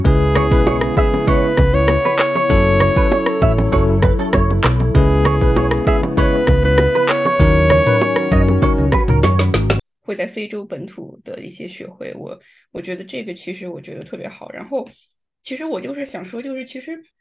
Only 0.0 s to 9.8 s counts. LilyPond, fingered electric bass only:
\new Staff \with { instrumentName = "Fingered electric bass" } { \clef bass \time 4/4 \key cis \minor \tempo 4 = 98 cis,8. b,,8. r4 cis,8. r8. | fis,,8. r8. a,,8 fis,,8. r16 fis,,8 b,,8 | cis,8. b,,8. r4 cis,8. r8. | dis,8. r8. fis,8 r16 cis,16 r16 cis,16 fis,8 gis,,8 | }